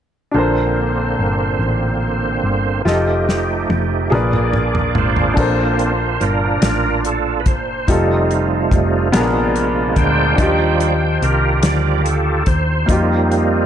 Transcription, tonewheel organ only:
0.34 2.82 D3 soft
0.34 2.82 A#3 soft
0.34 2.82 C4 soft
0.34 2.82 C5 medium
2.85 4.11 F3 medium
2.85 4.11 A3 medium
2.85 4.11 D#4 soft
2.85 4.12 G4 medium
4.10 5.35 A#3 soft
4.10 5.36 D4 soft
4.10 5.36 G#4 medium
4.10 4.17 A4 soft
4.17 5.40 D5 medium
4.96 6.17 F4 soft
4.96 6.26 C5 medium
5.36 5.92 A#3 soft
5.36 5.93 C4 soft
5.36 5.93 D4 medium
6.20 7.42 D4 medium
6.20 7.42 F4 medium
6.20 7.01 A#4 medium
7.06 7.41 A4 medium
7.40 7.47 B4 soft
7.48 7.90 C5 medium
7.87 9.94 C3 medium
7.87 9.93 F3 medium
7.87 9.09 G3 soft
7.87 9.09 A3 soft
7.87 9.10 D#4 medium
7.87 9.96 F4 medium
9.13 10.34 G#3 soft
9.13 10.35 D4 soft
9.97 11.18 F4 medium
9.97 11.26 C5 medium
9.97 11.18 G5 medium
10.37 10.94 F3 soft
10.37 10.93 G3 soft
10.37 10.94 D5 medium
11.23 12.44 F4 medium
11.23 12.44 G4 medium
11.23 11.97 A#4 medium
11.63 12.01 F3 soft
11.63 12.02 G3 soft
11.63 12.02 D5 soft
11.98 12.05 A#4 medium
12.05 12.48 A4 medium
12.47 12.90 C5 medium
12.89 13.65 G3 medium
12.89 13.65 A#3 medium
12.89 13.65 C4 medium
12.89 13.65 D#4 medium
12.89 13.65 F4 medium

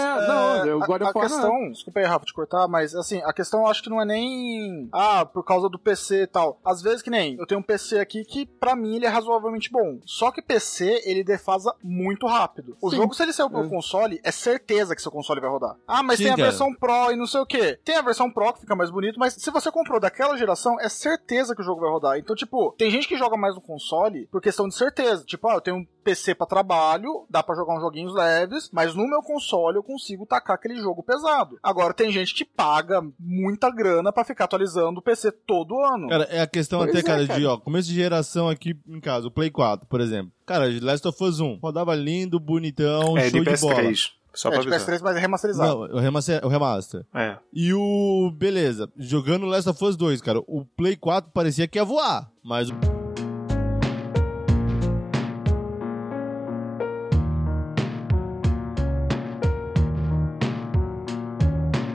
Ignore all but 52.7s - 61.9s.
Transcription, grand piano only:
52.70 53.16 A#2 loud
52.70 54.80 F3 medium
52.83 55.45 G#3 medium
53.16 53.79 A#2 medium
53.50 56.10 C#4 medium
53.81 54.47 A#2 medium
54.15 56.79 A#4 medium
54.48 55.12 A#2 medium
54.82 57.12 F3 medium
55.14 55.80 A#2 medium
55.47 57.12 G#3 medium
55.81 56.45 A#2 medium
56.11 57.11 C#4 medium
56.47 57.11 A#2 medium
56.80 57.13 A#4 medium
57.12 57.77 A#2 medium
57.46 60.09 D#3 medium
57.79 58.41 A#2 medium
58.11 60.72 F#3 medium
58.43 59.09 A#2 medium
58.76 61.38 C#4 medium
59.10 59.74 A#2 medium
59.42 61.94 A#4 medium
59.75 60.39 A#2 medium
60.10 61.94 D#3 medium
60.40 61.05 A#2 medium
60.74 61.94 F#3 medium
61.07 61.73 A#2 medium
61.39 61.94 C#4 medium
61.75 61.94 A#2 medium

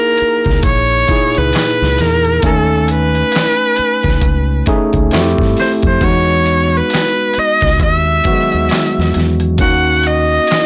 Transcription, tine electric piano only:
0.00 2.44 A#3 medium
0.00 1.10 D#4 medium
0.00 0.10 E4 medium
0.00 0.10 G#4 loud
1.09 2.36 A#2 medium
1.09 2.36 D#4 medium
1.09 2.36 E4 medium
1.09 2.37 G#4 medium
2.43 4.12 A3 medium
2.43 4.13 C#4 medium
2.43 4.13 D#4 medium
2.43 4.13 G#5 medium
4.67 5.11 A3 medium
4.67 5.12 C#4 medium
4.67 5.12 D#4 medium
4.67 5.13 G#4 medium
5.12 5.96 A3 medium
5.12 5.97 C4 medium
5.12 5.97 E4 medium
5.12 5.21 F#4 medium
5.20 6.01 G4 medium
6.02 7.71 G#3 medium
6.02 7.71 B3 medium
6.02 7.71 D#4 medium
6.02 7.72 F#4 medium
8.25 9.53 D#3 medium
8.25 8.33 F#3 medium
8.25 9.53 B3 medium
8.25 9.53 F#4 medium
8.32 9.55 G#3 medium
9.60 10.66 A#3 medium
9.60 10.66 C#4 medium
9.60 10.66 D#4 medium
9.60 10.66 F#4 medium

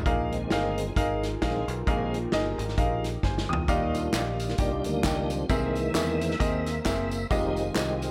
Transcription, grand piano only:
0.06 0.73 A#2 medium
0.06 0.33 D#4 medium
0.06 0.33 G#4 medium
0.06 0.34 A#4 medium
0.06 0.34 F5 loud
0.52 0.79 D#4 medium
0.52 0.79 G#4 medium
0.52 0.79 A#4 medium
0.52 0.79 F5 medium
0.96 1.24 D#4 medium
0.96 1.24 G#4 medium
0.96 1.24 A#4 medium
0.96 1.24 F5 medium
1.42 1.69 D#4 medium
1.42 1.69 G#4 medium
1.42 1.70 A#4 medium
1.42 1.70 F5 medium
1.87 2.55 A#2 medium
1.87 2.15 D#4 medium
1.87 2.15 G#4 medium
1.87 2.15 A#4 medium
1.87 2.15 F5 medium
2.33 2.60 D#4 medium
2.33 2.60 G#4 medium
2.33 2.60 A#4 medium
2.33 2.60 D#5 medium
2.78 3.05 D#4 medium
2.78 3.05 G#4 medium
2.78 3.05 A#4 medium
2.78 3.05 F5 medium
3.23 3.48 C5 soft
3.23 3.48 G#5 medium
3.49 3.92 G5 medium
3.49 3.92 D#6 medium
3.68 4.36 D#3 medium
3.68 3.96 D#4 loud
3.68 3.96 G4 medium
3.68 3.96 D5 medium
3.68 3.96 F5 loud
4.13 4.41 D#4 medium
4.13 4.41 G4 medium
4.13 4.41 D5 medium
4.13 4.41 F5 medium
4.59 4.86 D#4 medium
4.59 4.86 G4 medium
4.59 4.87 D5 medium
4.59 4.87 G5 medium
5.04 5.32 D#4 medium
5.04 5.32 G4 medium
5.04 5.32 D5 medium
5.04 5.32 G5 medium
5.50 6.17 C3 medium
5.50 5.77 C4 loud
5.50 5.77 G#4 medium
5.50 5.77 A#4 medium
5.50 5.77 E5 loud
5.94 6.22 C4 medium
5.94 6.22 G#4 medium
5.94 6.22 A#4 medium
5.94 6.22 E5 medium
6.39 6.67 C4 medium
6.39 6.67 G#4 medium
6.39 6.67 A#4 medium
6.39 6.68 D#5 medium
6.85 7.13 C4 medium
6.85 7.13 G#4 medium
6.85 7.13 A#4 medium
6.85 7.13 E5 medium
7.31 7.58 G#3 loud
7.31 7.58 F4 medium
7.31 7.58 G4 medium
7.31 7.58 D#5 loud
7.76 8.03 G#3 medium
7.76 8.03 F4 medium
7.76 8.04 G4 medium
7.76 8.04 D#5 medium

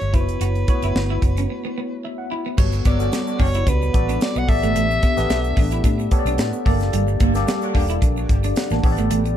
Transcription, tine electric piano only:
0.00 0.15 A3 medium
0.00 0.13 E4 medium
0.00 0.15 G4 medium
0.00 0.15 E5 medium
0.13 0.57 B3 medium
0.13 0.58 E4 medium
0.13 0.58 F#4 medium
0.13 0.21 C5 medium
0.21 0.61 C#5 medium
0.68 0.75 A3 medium
0.68 1.44 E4 medium
0.68 1.44 F#4 medium
0.68 1.44 C#5 medium
0.74 1.47 B3 medium
2.04 2.18 E5 medium
2.18 2.30 F#5 medium
2.31 2.56 B5 medium
2.57 2.86 B3 medium
2.57 2.86 F#4 medium
2.57 2.86 A4 medium
2.57 2.87 C#5 medium
3.00 3.65 B3 medium
3.00 3.65 F#4 medium
3.00 3.65 A4 medium
3.00 3.65 D5 medium
3.94 4.47 B3 medium
3.94 4.48 F#4 medium
3.94 4.47 A4 medium
3.94 4.48 D5 medium
4.48 5.03 B3 medium
4.48 5.03 G4 medium
4.48 5.03 A4 medium
4.48 5.03 D5 medium
5.17 5.82 B3 medium
5.17 5.82 G4 medium
5.17 5.82 A4 medium
5.17 5.83 B4 medium
6.11 6.66 B3 medium
6.11 6.65 G4 medium
6.11 6.65 A4 medium
6.11 6.19 C#5 medium
6.19 6.65 D5 medium
6.66 7.20 A#3 medium
6.66 7.20 G4 medium
6.66 7.20 A4 medium
6.66 7.21 D5 loud
7.35 8.00 A#3 medium
7.35 8.00 G4 medium
7.35 8.00 A4 medium
7.35 8.00 D5 medium
8.45 8.56 D5 medium
8.57 8.71 F#5 medium
8.72 8.97 A5 medium
8.84 9.37 B3 medium
8.84 9.37 G4 medium
8.84 9.37 A4 medium
8.84 8.91 C#5 medium
8.92 9.37 D5 loud

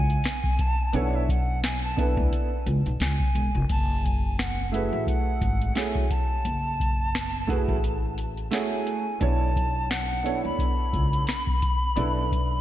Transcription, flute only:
0.00 0.62 G#5 loud
0.61 0.97 A5 loud
0.95 1.17 F#5 medium
1.15 1.32 E5 medium
1.30 1.63 F#5 medium
1.64 1.82 G#5 loud
1.84 2.16 A5 medium
3.01 3.66 G#5 loud
3.71 4.06 A5 medium
4.04 4.40 G#5 medium
4.39 4.74 F#5 medium
4.73 5.09 E5 medium
5.07 5.78 F#5 loud
5.77 6.13 G#5 medium
6.11 8.27 A5 loud
8.52 9.23 G#5 loud
9.21 9.92 A5 loud
9.90 10.44 F#5 loud
10.45 12.61 B5 loud

